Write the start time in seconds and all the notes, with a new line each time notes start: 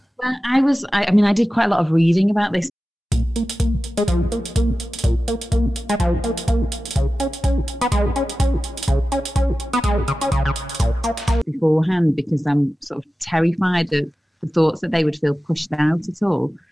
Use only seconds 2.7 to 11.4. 3.12 A#2, kick, closed hi-hat
3.36 A#3, closed hi-hat
3.49 closed hi-hat
3.60 A#3, kick, closed hi-hat
3.73 A#1
3.84 closed hi-hat
3.97 G#3, closed hi-hat
4.08 F3, kick, closed hi-hat
4.21 A#1
4.32 A#3, closed hi-hat
4.45 closed hi-hat
4.56 A#3, kick, closed hi-hat
4.69 A#1
4.80 closed hi-hat
4.93 closed hi-hat
4.99 closed hi-hat
5.04 A#2, kick, closed hi-hat
5.28 A#3, closed hi-hat
5.41 closed hi-hat
5.52 A#3, kick, closed hi-hat
5.65 A#1
5.76 closed hi-hat
5.89 G#3, closed hi-hat
6.00 F3, kick, closed hi-hat
6.13 A#1
6.24 A#3, closed hi-hat
6.37 closed hi-hat
6.48 A#3, kick, closed hi-hat
6.61 A#1
6.72 closed hi-hat
6.85 closed hi-hat
6.91 closed hi-hat
6.96 C#3, kick
7.20 C#4, closed hi-hat
7.33 closed hi-hat
7.44 C#4, kick, closed hi-hat
7.57 C#2
7.68 closed hi-hat
7.81 B3, closed hi-hat
7.92 G#3, kick, closed hi-hat
8.05 C#2
8.16 C#4, closed hi-hat
8.29 closed hi-hat
8.40 C#4, kick, closed hi-hat
8.53 C#2
8.64 closed hi-hat
8.77 closed hi-hat
8.83 closed hi-hat
8.88 C#3, kick, closed hi-hat
9.12 C#4, closed hi-hat
9.25 closed hi-hat
9.36 C#4, kick, closed hi-hat
9.49 C#2
9.60 closed hi-hat
9.73 B3, closed hi-hat
9.84 G#3, kick, closed hi-hat
9.97 C#2
10.08 C#3, closed hi-hat
10.21 C#4, closed hi-hat
10.32 C#3, kick, closed hi-hat
10.45 C#3
10.56 closed hi-hat
10.69 closed hi-hat
10.75 closed hi-hat
10.80 A#2, kick, closed hi-hat, shaker
11.04 A#3, closed hi-hat, shaker
11.17 snare, closed hi-hat
11.28 A#3, kick, snare, closed hi-hat, shaker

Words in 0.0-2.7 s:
well i was I, I mean i did quite a lot of reading about this